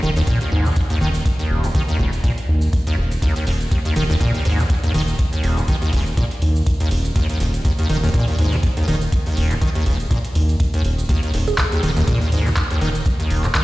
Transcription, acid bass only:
0.03 D#3
0.16 D#2
0.27 A#2
0.41 D#2
0.52 G#2
0.66 C#3
0.76 D#2
0.90 D#2
1.01 D#3
1.39 D#2
1.64 C#3
1.75 D#3
1.89 D#2
1.99 C#2
2.24 A#2
2.87 D#2
3.22 D#2
3.36 D#2
3.47 D#2
3.71 D#2
3.85 D#2
3.96 D#3
4.10 D#2
4.21 A#2
4.34 D#2
4.45 G#2
4.59 C#3
4.70 D#2
4.84 D#2
4.94 D#3
5.33 D#2
5.57 C#3
5.68 D#3
5.82 D#2
5.93 C#2
6.17 A#2
6.80 D#2
7.16 D#2
7.30 D#2
7.40 D#2
7.65 D#2
7.79 D#2
7.89 D#3
8.03 D#2
8.14 A#2
8.28 D#2
8.39 G#2
8.52 C#3
8.63 D#2
8.77 D#2
8.88 D#3
9.26 D#2
9.51 C#3
9.62 D#3
9.75 D#2
9.86 C#2
10.11 A#2
10.74 D#2
11.09 D#2
11.23 D#2
11.34 D#2
11.58 D#2
11.72 D#2
11.83 D#3
11.97 D#2
12.07 A#2
12.21 D#2
12.32 G#2
12.46 C#3
12.57 D#2
12.71 D#2
12.81 D#3
13.20 D#2
13.44 C#3
13.55 D#3

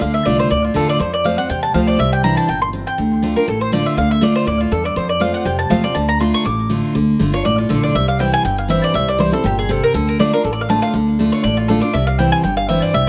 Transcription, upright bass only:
0.01 D2
0.26 C2
0.51 D2
0.75 E2
1.00 F2
1.49 E2
1.74 D2
1.99 C2
2.48 G1
2.98 D2
3.47 A1
3.97 D2
4.47 D2
4.71 E2
4.96 F2
5.45 F2
5.71 E2
5.95 D2
6.45 A1
6.95 D2
7.20 G1
7.45 A1
7.70 A#1
7.95 C2
8.44 G1
8.95 C2
9.44 G1
9.94 D2
10.44 A1
10.94 D2
11.44 A1
11.94 C2
12.44 G1
12.94 C2

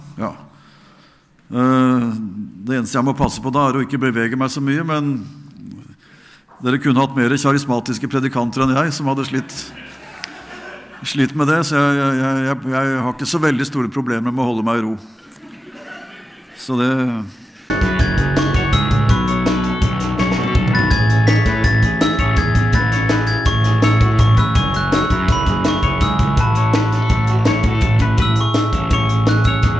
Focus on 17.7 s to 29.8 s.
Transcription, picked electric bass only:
17.82 F#2
18.00 F#1
18.18 F#1
18.55 F#1
18.73 C#2
18.91 C#2
19.09 B1
19.82 B1
20.19 B1
20.38 B2
20.55 B1
20.74 B1
20.91 A1
21.46 A2
21.64 A1
21.83 A1
22.19 A1
22.37 E2
22.56 E2
22.74 A1
23.46 A1
23.84 A1
24.01 A2
24.19 A1
24.38 A1
24.56 F#1
25.11 F#2
25.29 F#1
25.47 F#1
25.83 F#1
26.01 C#2
26.19 C#2
26.38 A1
27.10 A1
27.49 A1
27.64 A2
27.82 A1
28.00 A1
28.18 A1
28.73 A1
28.91 A1
29.45 A1
29.63 E2

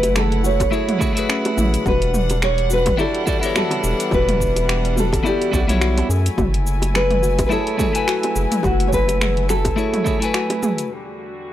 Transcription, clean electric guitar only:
Already playing: A3 E4 F#4 G#4 B4
0.71 A3 E4 F#4 G#4 C#5
0.99 A3 E4 F#4 G#4 C#5
1.13 A3 E4 F#4
1.18 G#4 B4
2.97 B3 E4 F#4 G4 D5
3.26 B3 E4 F#4 G4 D5
3.39 B3 E4 F#4
3.44 G4 C#5
5.23 B3 E4 F#4 G4 D5
5.52 B3 E4 F#4 G4 D5
5.67 G3 B3 E4 F#4 C#5
7.49 A3 E4 F#4 G#4 C#5
7.77 A3 E4 F#4 G#4 C#5
7.92 A3 E4 F#4
7.96 B4 G#5
9.76 A3 E4 F#4 G#4 C#5
10.04 A3 E4 F#4 G#4 C#5
10.19 A3 E4 F#4
10.23 B4 G#5

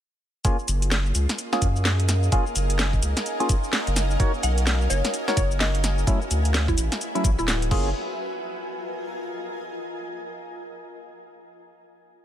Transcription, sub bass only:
0.68 F#1
1.15 C#2
1.62 F#2
2.56 F#1
3.02 C#2
3.87 F#1
4.43 B1
4.90 F#1
5.37 F#1
6.31 D2
6.77 A1
7.24 A1
7.39 D1
7.71 F#1

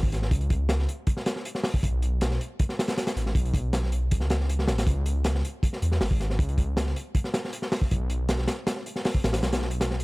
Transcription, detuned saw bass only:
Already playing: G#1
0.31 C#2
1.83 B1
3.16 A1
3.35 B1
4.12 C#2
4.68 A1
4.87 C#2
5.82 E2
6.01 G#1
6.39 C#2
7.92 B1
9.24 A1
9.43 B1

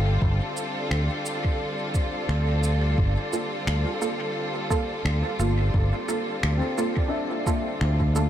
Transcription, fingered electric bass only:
Already playing: G1
0.22 G1
0.91 D2
2.29 D2
2.98 G1
3.67 D2
5.05 D2
5.39 G1
5.74 G1
6.43 D2
7.81 D2

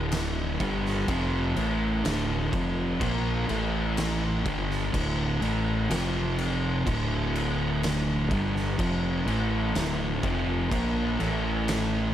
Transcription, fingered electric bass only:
Already playing: D1
0.60 G1
1.08 F1
1.57 A1
2.05 D1
2.53 F1
3.01 A#1
3.50 A1
4.45 G1
4.94 D1
5.41 A1
5.90 F1
6.87 D1
8.31 G1
8.79 F1
9.27 A1
9.75 D1
10.23 F1
10.71 A#1
11.21 A1

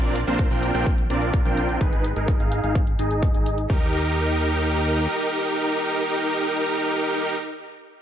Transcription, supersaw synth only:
Already playing: C4 D4 F4 A#4 D5
0.27 C4 D4 F4 A#4 C5
0.51 C4 D4 F4 A#4 G5
0.75 C4 D4 F4 A#4 G5
1.10 C4 D4 F4 A#4 D5
1.45 C4 D4 F4 A#4 G5
1.81 D#4 G#4 B4
2.16 D#4 G#4 A#4
2.40 D#4 G#4 F5
2.64 D#4 G#4 F5
2.99 D#4 G#4 D#5
3.34 D#4 G#4 D#5
3.70 D#4 G4 A#4

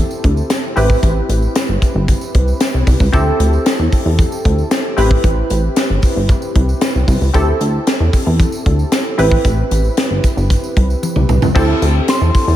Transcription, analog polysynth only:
Already playing: C4 E4 G4 A4
0.76 C4 E4 G4 B4
3.12 C4 E4 G4 A4
4.97 C4 E4 G4 B4
7.34 C4 E4 G4 A4
9.18 C4 E4 G4 B4
11.55 C4 E4 G4 A4

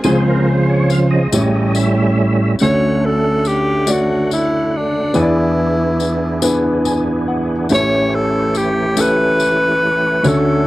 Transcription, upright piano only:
0.04 C#2 C#3 G#3 C4 C#4 F4 C5
1.32 A1 A2 A3 C#4 E4 G4 C#5
2.61 D2 D3 A3 C#4 D4 F#4 C#5
3.87 A3 D4 F#4 C#5 D5
5.14 E2 E3 B3 D4 E4 G#4 C#5
5.22 D5
6.42 B3 D4 E4 G#4 B4
6.86 G#5
7.28 F#5
7.70 A1 A2 A3 C#4 E4 G4 C#5
8.96 A3 C#4 E4 G4 A4
10.23 D2 D3 A3 C#4 D4 F#4 C#5

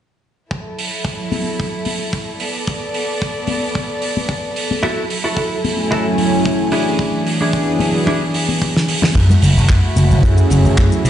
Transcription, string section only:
0.51 F#3 E4 A4
2.39 B3 D5
4.83 F#3 E4
6.72 E3 D4 G#4
9.15 A3 E4 F#4
11.04 B3 A4 D6

